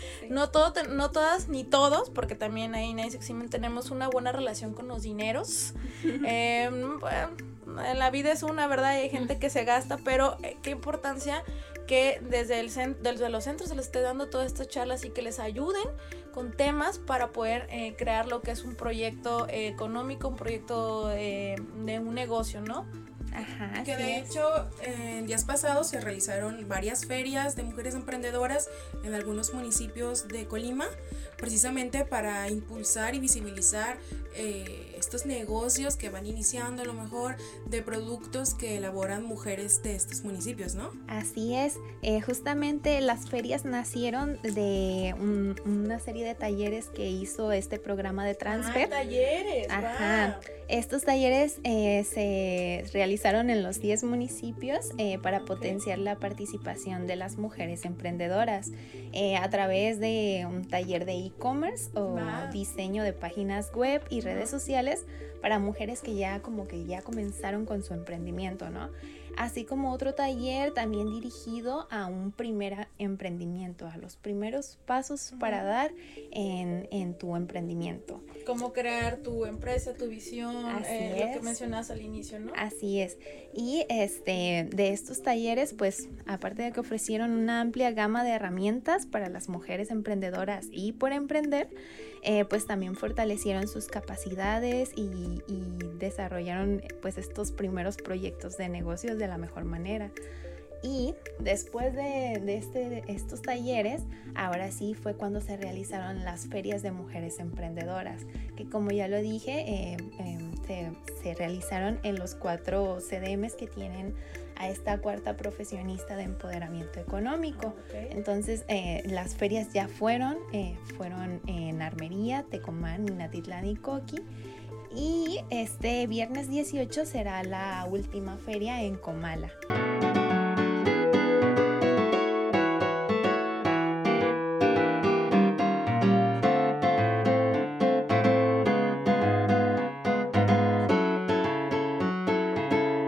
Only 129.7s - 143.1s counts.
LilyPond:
\new Staff \with { instrumentName = "Nylon-string guitar" } { \time 4/4 \key a \major \tempo 4 = 108 << { <a d' fis'>8 <a d' fis'>16 <a d' fis'>8. <a d' fis'>8 <b d' gis'>16 r16 <b d' gis'>8. <b d' gis'>8 <e' fis' cis''>16~ | <e' fis' cis''>16 <e' fis' cis''>8. <e' fis' cis''>8 <e' fis' cis''>8 r16 <e' fis' cis''>8. <e' fis' cis''>8 r16 <bes d' g'>16~ | <bes d' g'>16 r8 <bes d' g'>8. <bes d' g'>8 <g cis' eis'>16 r16 <g cis' eis'>8. <g cis' eis'>8. | <a c' f'>8 r16 <a c' f'>8. <a c' f'>8. r16 <a c' f'>16 r16 <a c' f'>16 <a c' f'>8. |
<gis b eis'>8 r16 <gis b eis'>8. <gis b eis'>8. r16 <gis b eis'>16 r16 <gis b eis'>16 <gis b eis'>8. | <cis' e' a'>8 r16 <cis' e' a'>8. <cis' e' a'>8. r16 <cis' e' a'>8. <cis' e' a'>8. | } \\ { b,4 fis4 e4 b,4 | a4 e4 a4 e4 | e4 e4 dis4 ais,4 | d4 a,4 d4 a,4 |
cis4 gis,4 cis4 gis,4 | fis4 cis4 fis4 cis4 | } >> }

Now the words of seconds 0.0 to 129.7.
no, todo, no todas ni todos, porque también ahí en Eximen tenemos una buena relación con los dineros. Em, en la vida es una, ¿verdad? Hay gente que se gasta, pero eh, qué importancia que desde, el desde los centros se les esté dando todas estas charlas y que les ayuden con temas para poder eh, crear lo que es un proyecto económico, un proyecto de un negocio, ¿no? Ajá, que de hecho en días pasados se realizaron varias ferias de mujeres emprendedoras en algunos municipios de Colima, precisamente para impulsar y visibilizar eh, estos negocios que van iniciando a lo mejor de productos que elaboran mujeres de estos municipios, ¿no? Así es, eh, justamente las ferias nacieron de una serie de talleres que hizo este programa de transfer. Ah, talleres. Ajá. Estos talleres eh, se realizaron en los 10 municipios eh, para potenciar la participación de las mujeres emprendedoras a través de un taller de e-commerce o diseño de páginas web y redes sociales entonces, para mujeres que ya como que ya comenzaron con su emprendimiento, ¿no? así como otro taller también dirigido a un primer emprendimiento, a los primeros pasos para dar en, tu emprendimiento. Cómo crear tu empresa, tu visión, eh, lo que mencionas al inicio, ¿no? Así es. Y este, de estos talleres, pues aparte de que ofrecieron una amplia gama de herramientas para las mujeres emprendedoras y por emprender, eh, pues también fortalecieron sus capacidades y, y desarrollaron pues estos primeros proyectos de negocios de la mejor manera. Y después de, de este, de estos talleres, ahora sí fue cuando se realizaron las ferias de mujeres emprendedoras, que como ya lo dije, eh, eh, se, se, realizaron en los cuatro CDMs que tienen a esta cuarta profesionista de empoderamiento económico. Okay. Entonces, eh, las ferias ya fueron, fueron en Armería, Tecomán, Minatitlán y Coqui. Y este viernes 18 será la última feria en Comala